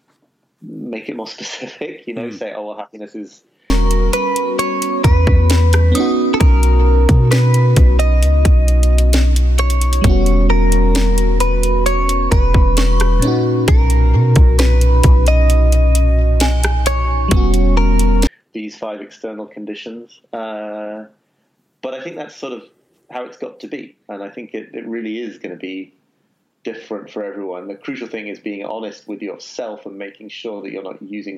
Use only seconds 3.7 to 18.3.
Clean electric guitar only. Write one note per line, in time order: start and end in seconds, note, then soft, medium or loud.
3.70 4.13 A#4 loud
4.13 4.56 B4 medium
4.59 5.04 C#5 loud
5.04 6.33 B4 loud
6.34 6.40 A4 medium
6.40 7.31 A#4 loud
7.31 7.96 B4 medium
7.99 9.32 D#5 loud
9.59 10.46 C#5 loud
10.50 11.40 A#4 loud
11.40 11.86 B4 medium
11.86 12.31 C#5 loud
12.31 13.68 B4 loud
13.68 14.59 A#4 medium
14.59 15.27 B4 medium
15.28 16.60 D#5 loud
16.87 17.77 C#5 loud
17.77 18.27 A#4 loud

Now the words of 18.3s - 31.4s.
these five external conditions." Uh, but I think that's sort of how it's got to be, and I think it, it really is going to be different for everyone. The crucial thing is being honest with yourself and making sure that you're not using